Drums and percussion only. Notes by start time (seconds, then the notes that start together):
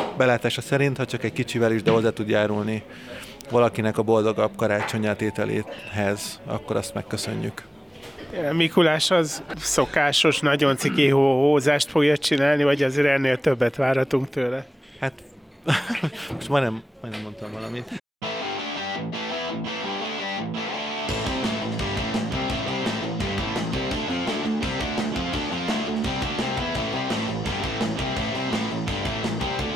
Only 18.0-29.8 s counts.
21.08 kick, crash
21.27 kick, crash
21.44 snare, crash
21.62 crash
21.71 snare
21.79 kick, crash
21.97 kick, crash
22.14 snare, crash
22.32 kick, crash
22.49 kick, crash
22.68 crash
22.86 snare, crash
23.04 crash
23.20 kick, crash
23.38 kick, crash
23.56 snare, crash
23.73 kick, crash
23.91 kick, crash
24.10 crash
24.27 snare, crash
24.45 crash
24.63 kick, crash
24.81 kick, crash
24.98 snare, crash
25.16 kick, crash
25.33 kick, crash
25.52 crash
25.68 snare, crash
25.86 crash
25.95 snare
26.04 kick, crash
26.21 kick, snare, crash
26.39 snare, crash
26.56 kick, crash
26.74 kick, crash
26.92 crash
27.10 snare, crash
27.28 crash
27.45 kick, crash
27.63 kick, crash
27.81 snare, crash
27.98 kick, crash
28.17 kick, crash
28.35 crash
28.53 snare, crash
28.71 crash
28.88 kick, crash
29.05 kick, crash
29.24 snare, crash
29.41 kick, crash
29.59 kick, crash